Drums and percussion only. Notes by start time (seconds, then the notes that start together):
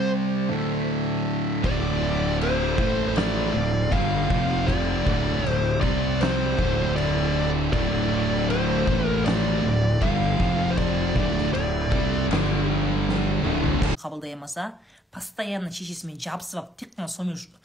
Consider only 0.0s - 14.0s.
1.64 kick, crash
2.41 crash
2.78 kick
3.16 snare, crash
3.92 kick, crash
4.30 kick
4.68 kick, crash
5.07 kick
5.46 crash
5.83 kick
6.21 snare, crash
6.59 kick
6.98 crash
7.73 kick, crash
8.50 crash
8.87 kick
9.26 snare, crash
10.02 kick, crash
10.40 kick
10.77 kick, crash
11.16 kick
11.38 snare
11.55 crash
11.92 kick
12.31 snare, crash
13.09 snare
13.45 mid tom
13.64 floor tom
13.82 kick, crash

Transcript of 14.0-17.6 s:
қабылдай алмаса постоянно шешесімен жабысып алып тек қана сонымен